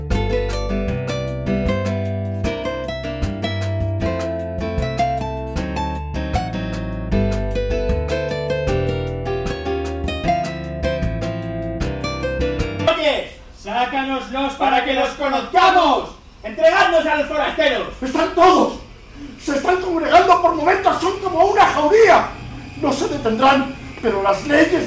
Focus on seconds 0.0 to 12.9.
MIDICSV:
0, 0, Header, 1, 5, 480
1, 0, Start_track
1, 0, Tempo, 390371
1, 1081, Time_signature, 4, 2, 24, 8
1, 15829, End_track
2, 0, Start_track
2, 0, Title_t, "Nylon-string guitar"
2, 0, Program_c, 0, 24
2, 183, Note_on_c, 0, 69, 75
2, 386, Note_off_c, 0, 69, 0
2, 400, Note_on_c, 0, 71, 73
2, 648, Note_off_c, 0, 71, 0
2, 648, Note_on_c, 0, 74, 76
2, 1330, Note_off_c, 0, 74, 0
2, 1345, Note_on_c, 0, 74, 75
2, 2003, Note_off_c, 0, 74, 0
2, 2071, Note_on_c, 0, 72, 78
2, 2289, Note_off_c, 0, 72, 0
2, 3032, Note_on_c, 0, 70, 58
2, 3249, Note_off_c, 0, 70, 0
2, 3259, Note_on_c, 0, 72, 64
2, 3482, Note_off_c, 0, 72, 0
2, 3545, Note_on_c, 0, 76, 66
2, 4184, Note_off_c, 0, 76, 0
2, 4228, Note_on_c, 0, 76, 75
2, 4884, Note_off_c, 0, 76, 0
2, 4989, Note_on_c, 0, 72, 55
2, 5188, Note_off_c, 0, 72, 0
2, 5928, Note_on_c, 0, 76, 72
2, 6131, Note_off_c, 0, 76, 0
2, 6136, Note_on_c, 0, 77, 76
2, 6360, Note_off_c, 0, 77, 0
2, 6404, Note_on_c, 0, 81, 76
2, 7053, Note_off_c, 0, 81, 0
2, 7087, Note_on_c, 0, 81, 74
2, 7753, Note_off_c, 0, 81, 0
2, 7812, Note_on_c, 0, 78, 78
2, 7952, Note_off_c, 0, 78, 0
2, 9286, Note_on_c, 0, 71, 74
2, 9933, Note_off_c, 0, 71, 0
2, 9975, Note_on_c, 0, 72, 72
2, 10200, Note_off_c, 0, 72, 0
2, 10215, Note_on_c, 0, 74, 83
2, 10439, Note_off_c, 0, 74, 0
2, 10448, Note_on_c, 0, 72, 83
2, 10890, Note_off_c, 0, 72, 0
2, 10925, Note_on_c, 0, 70, 74
2, 11154, Note_off_c, 0, 70, 0
2, 11684, Note_on_c, 0, 73, 73
2, 12332, Note_off_c, 0, 73, 0
2, 12393, Note_on_c, 0, 75, 88
2, 12609, Note_off_c, 0, 75, 0
2, 12638, Note_on_c, 0, 77, 99
2, 12851, Note_off_c, 0, 77, 0
2, 12857, Note_on_c, 0, 76, 79
2, 13294, Note_off_c, 0, 76, 0
2, 13333, Note_on_c, 0, 72, 84
2, 13472, Note_off_c, 0, 72, 0
2, 14801, Note_on_c, 0, 74, 71
2, 15013, Note_off_c, 0, 74, 0
2, 15035, Note_on_c, 0, 72, 69
2, 15250, Note_off_c, 0, 72, 0
2, 15258, Note_on_c, 0, 71, 71
2, 15481, Note_off_c, 0, 71, 0
2, 15492, Note_on_c, 0, 70, 72
2, 15718, Note_off_c, 0, 70, 0
2, 15730, Note_on_c, 0, 62, 45
2, 15829, Note_off_c, 0, 62, 0
2, 15829, End_track
3, 0, Start_track
3, 0, Title_t, "Nylon-string guitar"
3, 0, Program_c, 1, 24
3, 126, Note_on_c, 1, 55, 52
3, 131, Note_on_c, 1, 59, 43
3, 138, Note_on_c, 1, 65, 50
3, 140, Note_on_c, 1, 69, 45
3, 327, Note_off_c, 1, 59, 0
3, 328, Note_off_c, 1, 65, 0
3, 332, Note_off_c, 1, 69, 0
3, 360, Note_on_c, 1, 59, 57
3, 366, Note_on_c, 1, 65, 57
3, 376, Note_on_c, 1, 69, 69
3, 802, Note_off_c, 1, 59, 0
3, 805, Note_off_c, 1, 65, 0
3, 810, Note_off_c, 1, 69, 0
3, 835, Note_off_c, 1, 55, 0
3, 849, Note_on_c, 1, 55, 45
3, 857, Note_on_c, 1, 59, 46
3, 864, Note_on_c, 1, 64, 56
3, 1085, Note_on_c, 1, 48, 60
3, 1526, Note_off_c, 1, 55, 0
3, 1530, Note_off_c, 1, 59, 0
3, 1534, Note_off_c, 1, 64, 0
3, 1800, Note_on_c, 1, 55, 58
3, 1808, Note_on_c, 1, 59, 64
3, 1813, Note_on_c, 1, 64, 60
3, 2018, Note_off_c, 1, 48, 0
3, 2038, Note_on_c, 1, 43, 45
3, 2242, Note_off_c, 1, 55, 0
3, 2244, Note_off_c, 1, 59, 0
3, 2248, Note_off_c, 1, 64, 0
3, 2273, Note_on_c, 1, 55, 55
3, 2280, Note_on_c, 1, 59, 64
3, 2285, Note_on_c, 1, 64, 66
3, 2958, Note_off_c, 1, 55, 0
3, 2960, Note_off_c, 1, 59, 0
3, 2964, Note_off_c, 1, 64, 0
3, 2975, Note_off_c, 1, 43, 0
3, 3000, Note_on_c, 1, 58, 61
3, 3002, Note_on_c, 1, 48, 56
3, 3006, Note_on_c, 1, 62, 51
3, 3010, Note_on_c, 1, 64, 56
3, 3476, Note_off_c, 1, 58, 0
3, 3478, Note_off_c, 1, 62, 0
3, 3482, Note_off_c, 1, 64, 0
3, 3730, Note_on_c, 1, 58, 58
3, 3740, Note_on_c, 1, 62, 63
3, 3745, Note_on_c, 1, 64, 73
3, 3937, Note_off_c, 1, 48, 0
3, 3971, Note_on_c, 1, 55, 42
3, 4167, Note_off_c, 1, 58, 0
3, 4169, Note_off_c, 1, 62, 0
3, 4174, Note_off_c, 1, 64, 0
3, 4207, Note_on_c, 1, 58, 54
3, 4216, Note_on_c, 1, 62, 58
3, 4222, Note_on_c, 1, 64, 69
3, 4885, Note_off_c, 1, 58, 0
3, 4889, Note_off_c, 1, 62, 0
3, 4892, Note_off_c, 1, 64, 0
3, 4901, Note_off_c, 1, 55, 0
3, 4933, Note_on_c, 1, 53, 50
3, 4933, Note_on_c, 1, 57, 60
3, 4938, Note_on_c, 1, 60, 55
3, 4944, Note_on_c, 1, 64, 63
3, 5606, Note_off_c, 1, 57, 0
3, 5610, Note_off_c, 1, 60, 0
3, 5613, Note_off_c, 1, 64, 0
3, 5662, Note_on_c, 1, 57, 61
3, 5667, Note_on_c, 1, 60, 61
3, 5676, Note_on_c, 1, 64, 68
3, 5863, Note_off_c, 1, 53, 0
3, 5901, Note_on_c, 1, 48, 50
3, 6092, Note_off_c, 1, 57, 0
3, 6095, Note_off_c, 1, 60, 0
3, 6097, Note_off_c, 1, 64, 0
3, 6129, Note_on_c, 1, 57, 58
3, 6139, Note_on_c, 1, 60, 62
3, 6143, Note_on_c, 1, 64, 59
3, 6807, Note_off_c, 1, 57, 0
3, 6809, Note_off_c, 1, 60, 0
3, 6812, Note_off_c, 1, 64, 0
3, 6826, Note_off_c, 1, 48, 0
3, 6843, Note_on_c, 1, 50, 57
3, 6848, Note_on_c, 1, 54, 58
3, 6853, Note_on_c, 1, 60, 58
3, 6854, Note_on_c, 1, 63, 55
3, 7321, Note_off_c, 1, 54, 0
3, 7321, Note_off_c, 1, 60, 0
3, 7321, Note_off_c, 1, 63, 0
3, 7554, Note_on_c, 1, 54, 60
3, 7564, Note_on_c, 1, 60, 65
3, 7568, Note_on_c, 1, 63, 76
3, 7778, Note_off_c, 1, 50, 0
3, 7800, Note_on_c, 1, 45, 49
3, 7998, Note_off_c, 1, 54, 0
3, 8003, Note_off_c, 1, 60, 0
3, 8004, Note_off_c, 1, 63, 0
3, 8027, Note_on_c, 1, 54, 67
3, 8037, Note_on_c, 1, 60, 64
3, 8041, Note_on_c, 1, 63, 76
3, 8714, Note_off_c, 1, 54, 0
3, 8719, Note_off_c, 1, 60, 0
3, 8720, Note_off_c, 1, 63, 0
3, 8735, Note_off_c, 1, 45, 0
3, 8748, Note_on_c, 1, 55, 61
3, 8752, Note_on_c, 1, 59, 54
3, 8754, Note_on_c, 1, 64, 61
3, 8756, Note_on_c, 1, 69, 55
3, 9232, Note_off_c, 1, 59, 0
3, 9232, Note_off_c, 1, 64, 0
3, 9234, Note_off_c, 1, 69, 0
3, 9470, Note_on_c, 1, 59, 58
3, 9477, Note_on_c, 1, 64, 66
3, 9480, Note_on_c, 1, 69, 77
3, 9690, Note_off_c, 1, 55, 0
3, 9712, Note_on_c, 1, 50, 50
3, 9916, Note_off_c, 1, 59, 0
3, 9918, Note_off_c, 1, 64, 0
3, 9921, Note_off_c, 1, 69, 0
3, 9947, Note_on_c, 1, 59, 68
3, 9955, Note_on_c, 1, 64, 55
3, 9958, Note_on_c, 1, 69, 68
3, 10635, Note_off_c, 1, 59, 0
3, 10637, Note_off_c, 1, 64, 0
3, 10640, Note_off_c, 1, 69, 0
3, 10651, Note_off_c, 1, 50, 0
3, 10661, Note_on_c, 1, 52, 58
3, 10667, Note_on_c, 1, 58, 61
3, 10673, Note_on_c, 1, 62, 62
3, 10680, Note_on_c, 1, 67, 75
3, 11354, Note_off_c, 1, 58, 0
3, 11358, Note_off_c, 1, 62, 0
3, 11359, Note_off_c, 1, 67, 0
3, 11378, Note_on_c, 1, 61, 62
3, 11384, Note_on_c, 1, 65, 57
3, 11393, Note_on_c, 1, 67, 64
3, 11605, Note_off_c, 1, 52, 0
3, 11630, Note_on_c, 1, 51, 46
3, 11830, Note_off_c, 1, 61, 0
3, 11832, Note_off_c, 1, 65, 0
3, 11837, Note_off_c, 1, 67, 0
3, 11869, Note_on_c, 1, 61, 62
3, 11876, Note_on_c, 1, 65, 54
3, 11879, Note_on_c, 1, 67, 62
3, 12556, Note_off_c, 1, 61, 0
3, 12556, Note_off_c, 1, 65, 0
3, 12560, Note_off_c, 1, 67, 0
3, 12570, Note_off_c, 1, 51, 0
3, 12585, Note_on_c, 1, 53, 58
3, 12587, Note_on_c, 1, 50, 56
3, 12593, Note_on_c, 1, 60, 61
3, 12601, Note_on_c, 1, 64, 59
3, 13272, Note_off_c, 1, 53, 0
3, 13278, Note_off_c, 1, 60, 0
3, 13280, Note_off_c, 1, 64, 0
3, 13314, Note_on_c, 1, 53, 64
3, 13319, Note_on_c, 1, 60, 60
3, 13320, Note_on_c, 1, 64, 72
3, 13528, Note_off_c, 1, 50, 0
3, 13546, Note_on_c, 1, 45, 46
3, 13758, Note_off_c, 1, 53, 0
3, 13758, Note_off_c, 1, 60, 0
3, 13761, Note_off_c, 1, 64, 0
3, 13787, Note_on_c, 1, 53, 57
3, 13792, Note_on_c, 1, 60, 56
3, 13802, Note_on_c, 1, 64, 67
3, 14474, Note_off_c, 1, 53, 0
3, 14476, Note_off_c, 1, 60, 0
3, 14481, Note_off_c, 1, 64, 0
3, 14488, Note_off_c, 1, 45, 0
3, 14510, Note_on_c, 1, 48, 57
3, 14516, Note_on_c, 1, 52, 49
3, 14524, Note_on_c, 1, 58, 63
3, 14524, Note_on_c, 1, 62, 62
3, 15198, Note_off_c, 1, 52, 0
3, 15198, Note_off_c, 1, 58, 0
3, 15202, Note_off_c, 1, 62, 0
3, 15251, Note_on_c, 1, 52, 65
3, 15254, Note_on_c, 1, 58, 68
3, 15261, Note_on_c, 1, 62, 74
3, 15452, Note_off_c, 1, 48, 0
3, 15498, Note_on_c, 1, 43, 48
3, 15686, Note_off_c, 1, 52, 0
3, 15686, Note_off_c, 1, 58, 0
3, 15691, Note_off_c, 1, 62, 0
3, 15729, Note_on_c, 1, 52, 67
3, 15736, Note_on_c, 1, 58, 64
3, 15736, Note_on_c, 1, 62, 75
3, 15829, Note_off_c, 1, 43, 0
3, 15829, Note_off_c, 1, 52, 0
3, 15829, Note_off_c, 1, 58, 0
3, 15829, Note_off_c, 1, 62, 0
3, 15829, End_track
4, 0, Start_track
4, 0, Title_t, "Upright bass"
4, 0, Program_c, 2, 32
4, 133, Note_on_c, 2, 31, 87
4, 1037, Note_off_c, 2, 31, 0
4, 1085, Note_on_c, 2, 36, 87
4, 1993, Note_off_c, 2, 36, 0
4, 2036, Note_on_c, 2, 43, 79
4, 2949, Note_off_c, 2, 43, 0
4, 3000, Note_on_c, 2, 36, 71
4, 3910, Note_off_c, 2, 36, 0
4, 3961, Note_on_c, 2, 43, 85
4, 4871, Note_off_c, 2, 43, 0
4, 4924, Note_on_c, 2, 41, 80
4, 5832, Note_off_c, 2, 41, 0
4, 5875, Note_on_c, 2, 36, 80
4, 6788, Note_off_c, 2, 36, 0
4, 6833, Note_on_c, 2, 38, 82
4, 7746, Note_off_c, 2, 38, 0
4, 7792, Note_on_c, 2, 33, 83
4, 8706, Note_off_c, 2, 33, 0
4, 8756, Note_on_c, 2, 31, 83
4, 9668, Note_off_c, 2, 31, 0
4, 9704, Note_on_c, 2, 38, 98
4, 10622, Note_off_c, 2, 38, 0
4, 10666, Note_on_c, 2, 28, 83
4, 11583, Note_off_c, 2, 28, 0
4, 11630, Note_on_c, 2, 39, 83
4, 12545, Note_off_c, 2, 39, 0
4, 12592, Note_on_c, 2, 38, 78
4, 13506, Note_off_c, 2, 38, 0
4, 13555, Note_on_c, 2, 33, 86
4, 14467, Note_off_c, 2, 33, 0
4, 14518, Note_on_c, 2, 36, 85
4, 15429, Note_off_c, 2, 36, 0
4, 15481, Note_on_c, 2, 43, 92
4, 15829, Note_off_c, 2, 43, 0
4, 15829, End_track
5, 0, Start_track
5, 0, Title_t, "Drums"
5, 128, Note_on_c, 9, 36, 59
5, 128, Note_on_c, 9, 37, 62
5, 128, Note_on_c, 9, 42, 41
5, 251, Note_off_c, 9, 36, 0
5, 251, Note_off_c, 9, 37, 0
5, 251, Note_off_c, 9, 42, 0
5, 367, Note_on_c, 9, 42, 25
5, 490, Note_off_c, 9, 42, 0
5, 600, Note_on_c, 9, 37, 55
5, 600, Note_on_c, 9, 42, 36
5, 723, Note_off_c, 9, 37, 0
5, 723, Note_off_c, 9, 42, 0
5, 840, Note_on_c, 9, 42, 27
5, 963, Note_off_c, 9, 42, 0
5, 1079, Note_on_c, 9, 42, 43
5, 1080, Note_on_c, 9, 36, 52
5, 1202, Note_off_c, 9, 42, 0
5, 1203, Note_off_c, 9, 36, 0
5, 1321, Note_on_c, 9, 37, 62
5, 1321, Note_on_c, 9, 42, 28
5, 1444, Note_off_c, 9, 37, 0
5, 1444, Note_off_c, 9, 42, 0
5, 1564, Note_on_c, 9, 42, 44
5, 1687, Note_off_c, 9, 42, 0
5, 1797, Note_on_c, 9, 36, 53
5, 1804, Note_on_c, 9, 42, 27
5, 1920, Note_off_c, 9, 36, 0
5, 1927, Note_off_c, 9, 42, 0
5, 2035, Note_on_c, 9, 36, 54
5, 2040, Note_on_c, 9, 42, 46
5, 2158, Note_off_c, 9, 36, 0
5, 2163, Note_off_c, 9, 42, 0
5, 2273, Note_on_c, 9, 37, 49
5, 2273, Note_on_c, 9, 42, 25
5, 2396, Note_off_c, 9, 37, 0
5, 2396, Note_off_c, 9, 42, 0
5, 2517, Note_on_c, 9, 42, 37
5, 2640, Note_off_c, 9, 42, 0
5, 2761, Note_on_c, 9, 42, 27
5, 2884, Note_off_c, 9, 42, 0
5, 2995, Note_on_c, 9, 36, 46
5, 3003, Note_on_c, 9, 37, 56
5, 3003, Note_on_c, 9, 42, 36
5, 3118, Note_off_c, 9, 36, 0
5, 3126, Note_off_c, 9, 37, 0
5, 3126, Note_off_c, 9, 42, 0
5, 3238, Note_on_c, 9, 42, 24
5, 3361, Note_off_c, 9, 42, 0
5, 3485, Note_on_c, 9, 42, 35
5, 3608, Note_off_c, 9, 42, 0
5, 3726, Note_on_c, 9, 42, 24
5, 3849, Note_off_c, 9, 42, 0
5, 3958, Note_on_c, 9, 36, 57
5, 3960, Note_on_c, 9, 37, 53
5, 3960, Note_on_c, 9, 42, 42
5, 4081, Note_off_c, 9, 36, 0
5, 4083, Note_off_c, 9, 37, 0
5, 4083, Note_off_c, 9, 42, 0
5, 4203, Note_on_c, 9, 42, 20
5, 4326, Note_off_c, 9, 42, 0
5, 4437, Note_on_c, 9, 37, 46
5, 4437, Note_on_c, 9, 42, 35
5, 4560, Note_off_c, 9, 37, 0
5, 4560, Note_off_c, 9, 42, 0
5, 4678, Note_on_c, 9, 36, 58
5, 4678, Note_on_c, 9, 42, 26
5, 4801, Note_off_c, 9, 36, 0
5, 4801, Note_off_c, 9, 42, 0
5, 4915, Note_on_c, 9, 42, 38
5, 4917, Note_on_c, 9, 36, 53
5, 5038, Note_off_c, 9, 42, 0
5, 5040, Note_off_c, 9, 36, 0
5, 5157, Note_on_c, 9, 37, 57
5, 5157, Note_on_c, 9, 42, 26
5, 5280, Note_off_c, 9, 37, 0
5, 5280, Note_off_c, 9, 42, 0
5, 5397, Note_on_c, 9, 42, 40
5, 5520, Note_off_c, 9, 42, 0
5, 5633, Note_on_c, 9, 42, 27
5, 5635, Note_on_c, 9, 36, 46
5, 5756, Note_off_c, 9, 42, 0
5, 5758, Note_off_c, 9, 36, 0
5, 5875, Note_on_c, 9, 36, 61
5, 5876, Note_on_c, 9, 42, 46
5, 5998, Note_off_c, 9, 36, 0
5, 5999, Note_off_c, 9, 42, 0
5, 6113, Note_on_c, 9, 37, 50
5, 6113, Note_on_c, 9, 42, 25
5, 6236, Note_off_c, 9, 37, 0
5, 6236, Note_off_c, 9, 42, 0
5, 6356, Note_on_c, 9, 42, 40
5, 6479, Note_off_c, 9, 42, 0
5, 6596, Note_on_c, 9, 42, 26
5, 6719, Note_off_c, 9, 42, 0
5, 6832, Note_on_c, 9, 36, 47
5, 6835, Note_on_c, 9, 37, 59
5, 6835, Note_on_c, 9, 42, 40
5, 6955, Note_off_c, 9, 36, 0
5, 6958, Note_off_c, 9, 37, 0
5, 6958, Note_off_c, 9, 42, 0
5, 7074, Note_on_c, 9, 42, 25
5, 7197, Note_off_c, 9, 42, 0
5, 7313, Note_on_c, 9, 42, 39
5, 7436, Note_off_c, 9, 42, 0
5, 7550, Note_on_c, 9, 36, 51
5, 7551, Note_on_c, 9, 42, 23
5, 7673, Note_off_c, 9, 36, 0
5, 7674, Note_off_c, 9, 42, 0
5, 7789, Note_on_c, 9, 37, 59
5, 7789, Note_on_c, 9, 42, 40
5, 7790, Note_on_c, 9, 36, 60
5, 7912, Note_off_c, 9, 37, 0
5, 7912, Note_off_c, 9, 42, 0
5, 7913, Note_off_c, 9, 36, 0
5, 8031, Note_on_c, 9, 42, 24
5, 8154, Note_off_c, 9, 42, 0
5, 8268, Note_on_c, 9, 37, 46
5, 8268, Note_on_c, 9, 42, 35
5, 8391, Note_off_c, 9, 37, 0
5, 8391, Note_off_c, 9, 42, 0
5, 8511, Note_on_c, 9, 42, 27
5, 8634, Note_off_c, 9, 42, 0
5, 8749, Note_on_c, 9, 36, 57
5, 8751, Note_on_c, 9, 42, 34
5, 8872, Note_off_c, 9, 36, 0
5, 8874, Note_off_c, 9, 42, 0
5, 8990, Note_on_c, 9, 37, 51
5, 8990, Note_on_c, 9, 42, 28
5, 9113, Note_off_c, 9, 37, 0
5, 9113, Note_off_c, 9, 42, 0
5, 9228, Note_on_c, 9, 42, 41
5, 9351, Note_off_c, 9, 42, 0
5, 9464, Note_on_c, 9, 42, 25
5, 9466, Note_on_c, 9, 36, 50
5, 9587, Note_off_c, 9, 42, 0
5, 9589, Note_off_c, 9, 36, 0
5, 9700, Note_on_c, 9, 42, 41
5, 9704, Note_on_c, 9, 36, 55
5, 9823, Note_off_c, 9, 42, 0
5, 9827, Note_off_c, 9, 36, 0
5, 9938, Note_on_c, 9, 37, 59
5, 9938, Note_on_c, 9, 42, 27
5, 10061, Note_off_c, 9, 37, 0
5, 10061, Note_off_c, 9, 42, 0
5, 10182, Note_on_c, 9, 42, 41
5, 10305, Note_off_c, 9, 42, 0
5, 10425, Note_on_c, 9, 42, 29
5, 10548, Note_off_c, 9, 42, 0
5, 10661, Note_on_c, 9, 37, 55
5, 10661, Note_on_c, 9, 42, 40
5, 10662, Note_on_c, 9, 36, 56
5, 10784, Note_off_c, 9, 37, 0
5, 10784, Note_off_c, 9, 42, 0
5, 10785, Note_off_c, 9, 36, 0
5, 10898, Note_on_c, 9, 42, 26
5, 11021, Note_off_c, 9, 42, 0
5, 11143, Note_on_c, 9, 42, 40
5, 11266, Note_off_c, 9, 42, 0
5, 11379, Note_on_c, 9, 42, 24
5, 11502, Note_off_c, 9, 42, 0
5, 11626, Note_on_c, 9, 36, 57
5, 11629, Note_on_c, 9, 37, 60
5, 11629, Note_on_c, 9, 42, 42
5, 11749, Note_off_c, 9, 36, 0
5, 11752, Note_off_c, 9, 37, 0
5, 11752, Note_off_c, 9, 42, 0
5, 11868, Note_on_c, 9, 42, 24
5, 11991, Note_off_c, 9, 42, 0
5, 12105, Note_on_c, 9, 37, 48
5, 12105, Note_on_c, 9, 42, 33
5, 12228, Note_off_c, 9, 37, 0
5, 12228, Note_off_c, 9, 42, 0
5, 12337, Note_on_c, 9, 42, 26
5, 12344, Note_on_c, 9, 36, 53
5, 12460, Note_off_c, 9, 42, 0
5, 12467, Note_off_c, 9, 36, 0
5, 12585, Note_on_c, 9, 42, 35
5, 12588, Note_on_c, 9, 36, 60
5, 12708, Note_off_c, 9, 42, 0
5, 12710, Note_off_c, 9, 36, 0
5, 12832, Note_on_c, 9, 37, 61
5, 12832, Note_on_c, 9, 42, 25
5, 12955, Note_off_c, 9, 37, 0
5, 12955, Note_off_c, 9, 42, 0
5, 13075, Note_on_c, 9, 42, 38
5, 13198, Note_off_c, 9, 42, 0
5, 13312, Note_on_c, 9, 36, 56
5, 13318, Note_on_c, 9, 42, 27
5, 13435, Note_off_c, 9, 36, 0
5, 13441, Note_off_c, 9, 42, 0
5, 13553, Note_on_c, 9, 36, 57
5, 13554, Note_on_c, 9, 42, 43
5, 13676, Note_off_c, 9, 36, 0
5, 13677, Note_off_c, 9, 42, 0
5, 13794, Note_on_c, 9, 37, 53
5, 13794, Note_on_c, 9, 42, 25
5, 13917, Note_off_c, 9, 37, 0
5, 13917, Note_off_c, 9, 42, 0
5, 14041, Note_on_c, 9, 42, 36
5, 14164, Note_off_c, 9, 42, 0
5, 14286, Note_on_c, 9, 42, 28
5, 14409, Note_off_c, 9, 42, 0
5, 14517, Note_on_c, 9, 36, 51
5, 14521, Note_on_c, 9, 37, 55
5, 14521, Note_on_c, 9, 42, 43
5, 14640, Note_off_c, 9, 36, 0
5, 14644, Note_off_c, 9, 37, 0
5, 14644, Note_off_c, 9, 42, 0
5, 14761, Note_on_c, 9, 42, 29
5, 14884, Note_off_c, 9, 42, 0
5, 15003, Note_on_c, 9, 42, 38
5, 15126, Note_off_c, 9, 42, 0
5, 15238, Note_on_c, 9, 36, 57
5, 15245, Note_on_c, 9, 42, 26
5, 15361, Note_off_c, 9, 36, 0
5, 15368, Note_off_c, 9, 42, 0
5, 15478, Note_on_c, 9, 36, 58
5, 15479, Note_on_c, 9, 37, 63
5, 15479, Note_on_c, 9, 42, 41
5, 15601, Note_off_c, 9, 36, 0
5, 15602, Note_off_c, 9, 37, 0
5, 15602, Note_off_c, 9, 42, 0
5, 15723, Note_on_c, 9, 42, 23
5, 15829, Note_off_c, 9, 42, 0
5, 15829, End_track
0, 0, End_of_file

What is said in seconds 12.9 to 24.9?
oyes? ¡Sácanoslos ¡Para que los conozcamos! ¡Entregadnos a los forasteros! ¡Están todos! ¡Se están congregando por momentos! ¡Son como una jauría! No se detendrán, pero las leyes